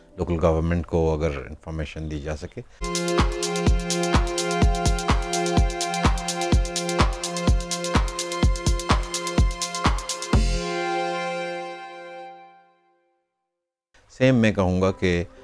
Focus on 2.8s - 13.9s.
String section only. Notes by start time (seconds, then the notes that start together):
Already playing: F4 C5 C6
3.47 G5
7.28 C6
10.33 F4
10.41 C5
10.49 G5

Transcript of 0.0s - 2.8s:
لوکل گورنمنٹ کو اگر انفارمیشن دی جا سکے